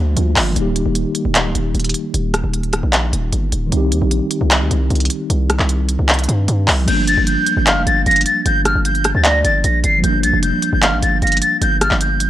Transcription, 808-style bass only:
0.00 0.16 D2 loud
0.17 0.36 D2 loud
0.36 0.55 G1 loud
0.56 0.85 D#1 loud
0.86 1.05 D#1 loud
1.25 1.46 D#1 loud
1.45 1.54 D1 loud
1.55 1.74 D#1 loud
1.75 1.94 D#1 loud
2.14 2.42 D#1 loud
2.44 2.82 D#1 loud
2.83 3.12 A#1 loud
3.13 3.32 D#1 loud
3.32 3.51 G1 loud
3.52 3.71 D#1 loud
3.72 3.93 C2 loud
3.92 4.01 D#2 loud
4.02 4.21 A#1 loud
4.41 4.62 C2 loud
4.61 4.70 D2 loud
4.71 4.90 C2 loud
4.90 5.09 C2 loud
5.30 5.58 C2 loud
5.60 5.97 C2 loud
5.99 6.27 C2 loud
6.29 6.47 G2 loud
6.48 6.67 G2 loud
6.68 6.87 C2 loud
6.88 7.16 G1 loud
7.17 7.36 G1 loud
7.57 7.78 G1 loud
7.77 7.86 F1 loud
7.86 8.05 G1 loud
8.06 8.25 G1 loud
8.46 8.74 G1 loud
8.75 9.13 G1 loud
9.15 9.43 D2 loud
9.44 9.63 G1 loud
9.64 9.83 A#1 loud
9.84 10.03 G1 loud
10.04 10.25 G1 loud
10.23 10.33 A#1 loud
10.33 10.52 F1 loud
10.73 10.94 G1 loud
10.92 11.02 A1 medium
11.02 11.21 G1 loud
11.22 11.41 G1 loud
11.61 11.90 G1 loud
11.91 12.29 G1 loud

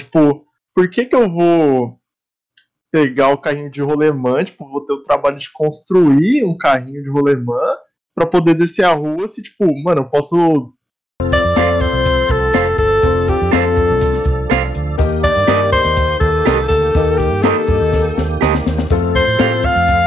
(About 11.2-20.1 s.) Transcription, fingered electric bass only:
11.20 11.37 F1 medium
11.45 11.54 F2 medium
11.57 11.86 F2 medium
11.93 12.22 C2 medium
12.30 12.49 C2 medium
12.55 12.74 F1 medium
12.78 12.98 G1 medium
13.03 13.32 F1 loud
13.42 13.51 F2 medium
13.53 13.92 F2 medium
13.90 14.19 C2 medium
14.25 14.45 C2 medium
14.51 14.70 C2 medium
14.76 14.95 D2 medium
15.00 15.28 D#2 loud
15.36 15.46 G2 medium
15.48 15.77 G2 medium
15.85 16.14 D#2 medium
16.21 16.41 D#2 medium
16.46 16.65 C2 medium
16.70 16.89 D2 medium
16.95 17.33 D#2 loud
17.33 17.52 G2 medium
17.69 17.78 G2 medium
17.81 18.10 D#2 medium
18.18 18.37 D#2 medium
18.42 18.61 D2 medium
18.66 18.86 D#2 medium
18.91 19.19 F2 medium
19.27 19.37 A2 medium
19.40 19.68 A2 medium
19.76 20.05 F2 medium

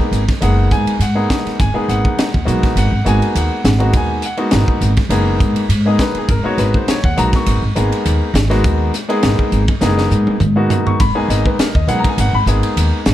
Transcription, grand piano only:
0.00 0.21 G#3 medium
0.00 0.22 A#3 medium
0.00 0.21 B3 medium
0.00 0.22 D#4 medium
0.00 0.22 G#4 loud
0.41 0.94 G#3 medium
0.41 0.95 A#3 medium
0.41 0.95 B3 medium
0.41 0.95 D#4 medium
0.41 0.95 G#4 medium
0.41 0.71 F#5 medium
0.72 1.00 G#5 medium
1.02 1.56 F#5 medium
1.15 1.57 G#3 medium
1.15 1.57 A#3 medium
1.15 1.57 B3 medium
1.15 1.57 D#4 medium
1.15 1.57 G#4 medium
1.60 1.88 G#5 medium
1.74 2.27 G#3 medium
1.74 2.27 A#3 medium
1.74 2.27 B3 medium
1.74 2.27 D#4 medium
1.74 2.27 G#4 medium
1.89 2.44 F#5 medium
2.45 2.89 G#3 medium
2.45 2.90 A#3 medium
2.45 2.90 B3 medium
2.45 2.90 D#4 medium
2.45 2.90 F#4 medium
2.78 3.06 F#5 medium
3.05 3.59 G#3 medium
3.05 3.59 A#3 medium
3.05 3.59 B3 medium
3.05 3.59 D#4 medium
3.05 3.59 F#4 medium
3.05 3.35 G#5 medium
3.38 3.92 F#5 medium
3.79 4.21 G#3 medium
3.79 4.21 A#3 medium
3.79 4.21 B3 medium
3.79 4.21 D#4 medium
3.79 4.21 F#4 medium
3.97 4.24 G#5 medium
4.26 4.79 F#5 medium
4.37 4.90 G#3 medium
4.37 4.90 A#3 medium
4.37 4.91 B3 medium
4.37 4.91 D#4 medium
4.37 4.91 F#4 medium
5.10 5.64 G#3 medium
5.10 5.64 A#3 medium
5.10 5.64 B3 medium
5.10 5.64 D#4 medium
5.10 5.64 G#4 medium
5.86 6.27 G#3 medium
5.86 6.27 A#3 medium
5.86 6.27 B3 medium
5.86 6.27 D#4 medium
5.86 6.16 G#4 medium
5.86 6.00 D#5 medium
6.01 6.16 B4 medium
6.18 6.30 G#4 medium
6.30 6.45 A#4 medium
6.43 6.96 G#3 medium
6.43 6.97 A#3 medium
6.43 6.97 B3 medium
6.43 6.97 D#4 medium
6.43 6.97 F#4 medium
6.43 6.59 C#5 medium
6.59 6.74 B4 medium
6.76 6.88 C5 medium
6.89 7.04 C#5 medium
7.05 7.17 F#5 medium
7.17 7.60 G#3 medium
7.17 7.60 A#3 medium
7.17 7.60 B3 medium
7.17 7.60 D#4 medium
7.17 7.60 F#4 medium
7.17 7.33 A#5 loud
7.36 8.78 C#6 medium
7.75 8.29 G#3 medium
7.75 8.29 A#3 medium
7.75 8.29 B3 medium
7.75 8.29 D#4 medium
7.75 8.29 G#4 medium
8.50 8.91 G#3 medium
8.50 8.91 A#3 medium
8.50 8.91 B3 medium
8.50 8.92 D#4 medium
8.50 8.91 F#4 medium
9.08 9.61 G#3 medium
9.08 9.61 A#3 medium
9.08 9.61 B3 medium
9.08 9.62 D#4 medium
9.08 9.61 G#4 loud
9.81 10.34 G#3 medium
9.81 10.35 A#3 medium
9.81 10.35 B3 medium
9.81 10.35 D#4 medium
9.81 10.35 G#4 medium
10.56 10.97 G#3 medium
10.56 10.97 A#3 medium
10.56 10.97 B3 medium
10.56 10.98 D#4 medium
10.56 10.98 F#4 medium
10.86 10.99 C#6 medium
11.00 11.16 B5 medium
11.15 11.68 G#3 medium
11.15 11.67 A#3 medium
11.15 11.67 B3 medium
11.15 11.68 D#4 medium
11.15 11.68 G#4 medium
11.15 11.29 G#5 medium
11.30 11.45 D#5 medium
11.47 11.59 B4 medium
11.60 11.75 A#4 medium
11.76 11.88 D#5 medium
11.88 12.31 G#3 medium
11.88 12.31 A#3 medium
11.88 12.31 B3 medium
11.88 12.31 D#4 medium
11.88 12.32 G#4 medium
11.88 11.98 F#5 medium
11.99 12.08 A#5 medium
12.09 12.18 G#5 medium
12.21 12.35 F#5 medium
12.35 12.42 B5 medium
12.47 13.00 G#3 medium
12.47 13.00 A#3 medium
12.47 13.01 B3 medium
12.47 13.01 D#4 medium
12.47 13.01 G#4 medium

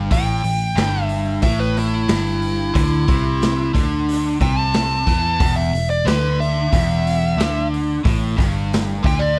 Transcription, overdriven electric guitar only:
0.11 0.42 A2 medium
0.44 0.70 A2 medium
0.76 1.42 G2 loud
1.42 2.08 A2 medium
2.08 2.74 G2 medium
2.74 3.07 D3 medium
3.08 3.73 C3 medium
3.74 4.39 D3 loud
4.41 5.06 C3 medium
5.07 5.39 E3 loud
5.39 5.71 E2 medium
5.73 5.99 E2 medium
6.05 6.70 D3 loud
6.72 7.37 E2 loud
7.38 8.03 D3 medium
8.03 8.35 A2 medium
8.36 9.01 G2 medium
9.03 9.39 D3 loud

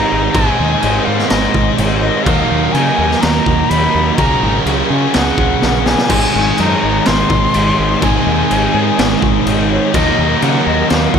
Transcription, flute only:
0.00 0.34 A#5 loud
0.33 1.06 G#5 loud
1.05 1.30 F5 medium
1.28 1.71 D#5 loud
2.00 2.25 D#5 medium
2.23 2.74 F5 loud
2.72 3.23 G#5 loud
3.21 3.71 A#5 loud
3.69 4.16 B5 loud
4.17 4.60 A#5 loud
4.90 5.16 G#5 medium
5.14 5.88 F#5 medium
5.86 6.62 G#5 loud
6.60 7.08 A#5 loud
7.06 8.05 C6 loud
8.03 9.44 G#5 loud
9.71 9.96 C#5 medium
9.94 10.44 D#5 medium
10.43 10.69 F#5 medium
10.68 10.91 D#5 medium
10.89 11.16 F5 loud
11.15 11.19 F#5 loud

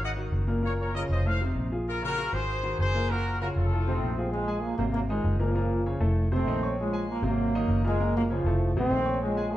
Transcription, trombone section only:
3.86 4.30 A3 medium
3.86 4.29 C4 loud
4.31 4.61 F3 medium
4.31 4.60 G#3 loud
4.61 4.78 F3 medium
4.61 4.75 A#3 medium
4.76 4.86 F#3 medium
4.76 4.84 A#3 medium
4.92 5.02 F#3 medium
4.92 4.99 A#3 loud
5.07 5.37 F3 medium
5.07 5.36 G#3 medium
5.39 5.97 C#3 medium
5.39 5.96 F3 medium
6.33 6.75 A3 medium
6.33 6.75 C4 loud
6.79 7.07 F3 medium
6.79 7.07 G#3 loud
7.09 7.23 F3 medium
7.09 7.23 A#3 loud
7.25 7.81 F#3 medium
7.25 7.81 A#3 loud
7.86 8.13 F3 medium
7.86 8.14 G#3 loud
8.16 8.23 F#3 medium
8.16 8.23 A#3 loud
8.31 8.59 C#3 medium
8.31 8.73 F3 medium
8.77 9.20 A3 medium
8.77 9.19 C4 loud
9.22 9.51 F3 medium
9.22 9.51 G#3 loud

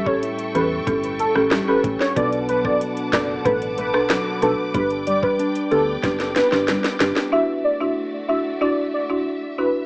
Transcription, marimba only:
0.06 0.51 C#4 medium
0.06 0.51 G4 medium
0.06 0.51 A4 medium
0.55 0.85 C#4 medium
0.55 0.85 G4 medium
0.55 0.85 A4 medium
0.87 1.02 C#4 medium
0.87 1.02 G4 medium
0.87 1.02 A4 loud
1.36 1.51 C#4 medium
1.36 1.51 G4 medium
1.36 1.51 A4 medium
1.68 1.83 C#4 medium
1.68 1.83 G4 medium
1.68 1.83 A4 medium
2.16 2.61 D4 loud
2.16 2.61 A4 medium
2.16 2.61 B4 loud
2.65 3.09 D4 medium
2.65 3.09 A4 medium
2.65 3.10 B4 medium
3.13 3.43 D4 medium
3.13 3.43 A4 medium
3.13 3.43 B4 medium
3.45 3.60 D4 loud
3.45 3.60 A4 medium
3.45 3.61 B4 loud
3.94 4.09 D4 medium
3.94 4.09 A4 medium
3.94 4.09 B4 medium
4.42 4.57 D4 medium
4.42 4.57 A4 medium
4.42 4.57 B4 medium
4.74 5.19 D4 loud
4.74 5.19 G4 medium
4.74 5.19 B4 loud
5.22 5.67 D4 medium
5.22 5.67 G4 medium
5.22 5.67 B4 medium
5.71 6.01 D4 medium
5.71 6.01 G4 medium
5.71 6.01 B4 medium
6.03 6.18 D4 medium
6.03 6.18 G4 medium
6.03 6.19 B4 loud
6.52 6.67 D4 medium
6.52 6.67 G4 medium
6.52 6.67 B4 medium
7.00 7.15 D4 medium
7.00 7.15 G4 medium
7.00 7.15 B4 medium
7.32 7.47 D4 medium
7.32 7.47 E4 medium
7.32 7.48 F#4 loud
7.81 7.96 D4 medium
7.81 7.96 E4 medium
7.81 7.96 F#4 medium
8.29 8.44 D4 medium
8.29 8.44 E4 medium
8.29 8.44 F#4 medium
8.61 8.76 D4 medium
8.61 8.76 E4 medium
8.61 8.77 F#4 medium
9.10 9.54 D4 medium
9.10 9.54 E4 medium
9.10 9.55 F#4 medium
9.58 9.86 D4 medium
9.58 9.86 E4 medium
9.58 9.86 F#4 medium

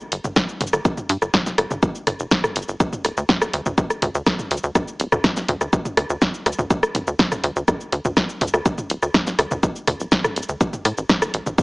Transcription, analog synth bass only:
0.12 0.20 G1 medium
0.24 0.32 G1 medium
0.36 0.44 G1 loud
0.61 0.68 G1 medium
0.73 0.81 G1 medium
0.85 0.93 G1 loud
1.09 1.17 G2 medium
1.22 1.29 G1 medium
1.34 1.42 G1 loud
1.46 1.54 F1 medium
1.58 1.66 G1 loud
1.71 1.78 G1 medium
1.83 1.90 G1 loud
2.07 2.15 G1 medium
2.20 2.27 F1 medium
2.31 2.39 G1 loud
2.56 2.64 G1 medium
2.68 2.76 G1 medium
2.80 2.88 D2 loud
3.05 3.12 D1 loud
3.17 3.25 D2 medium
3.29 3.37 D2 loud
3.41 3.49 A1 medium
3.53 3.61 D2 loud
3.66 3.73 D2 medium
3.78 3.86 D2 loud
4.02 4.10 D2 medium
4.15 4.22 D2 medium
4.26 4.34 D2 loud
4.51 4.59 D2 medium
4.63 4.71 D2 medium
4.75 4.83 D2 loud
5.00 5.08 D1 loud
5.12 5.20 D2 medium
5.24 5.32 D2 loud
5.37 5.44 A1 medium
5.48 5.56 D2 loud
5.61 5.68 D2 medium
5.73 5.81 D2 loud
5.97 6.05 D2 medium
6.10 6.17 D2 medium
6.22 6.29 D2 loud
6.46 6.54 D2 medium
6.59 6.66 D2 medium
6.70 6.78 D2 loud
6.95 7.03 D1 loud
7.07 7.15 D2 medium
7.19 7.27 D2 loud
7.32 7.39 A1 medium
7.44 7.51 D2 loud
7.56 7.64 D2 medium
7.68 7.76 D2 loud
7.92 8.00 D2 medium
8.05 8.12 D2 medium
8.17 8.25 D2 loud
8.41 8.49 D2 medium
8.54 8.61 D2 medium
8.66 8.73 D2 loud
8.90 8.98 D1 medium
9.02 9.10 D2 medium
9.14 9.22 D2 loud
9.27 9.34 A1 medium
9.39 9.47 D2 loud
9.51 9.59 D2 medium
9.63 9.71 D2 loud
9.88 9.95 D2 medium
10.00 10.07 D1 medium
10.12 10.20 D2 loud
10.36 10.44 D1 medium
10.49 10.56 D2 medium
10.61 10.69 A1 loud
10.85 10.93 A2 medium
10.98 11.05 A1 medium
11.09 11.17 A1 loud
11.22 11.29 G1 medium
11.34 11.42 A1 medium
11.46 11.54 A1 medium
11.58 11.62 A1 loud

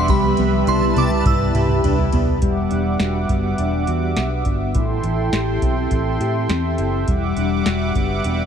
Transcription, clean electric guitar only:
0.00 0.37 B3 medium
0.00 0.14 D4 medium
0.08 2.42 G3 medium
0.08 1.54 G4 medium
0.38 0.96 B3 medium
0.67 1.25 E4 medium
0.96 2.12 B3 medium
1.25 1.83 E4 medium
1.54 3.00 G4 medium
1.84 1.99 D4 medium
1.99 2.48 E4 medium
2.13 3.29 B3 medium
2.42 4.74 G3 medium
2.71 3.57 D4 medium
3.00 3.86 F#4 medium
3.29 4.15 B3 soft
3.58 4.44 D4 medium
3.87 4.81 F#4 medium
4.17 4.81 B3 medium
4.46 4.81 D4 medium
4.74 7.07 E3 medium
5.03 5.90 E4 medium
5.33 6.20 G4 medium
5.62 6.48 C4 soft
5.91 6.78 E4 medium
6.20 7.66 G4 medium
6.49 7.13 C4 medium
6.78 7.37 E4 medium
7.08 8.46 G3 medium
7.37 8.23 D4 medium
7.66 8.46 F#4 medium
7.95 8.46 B3 soft
8.25 8.46 D4 medium

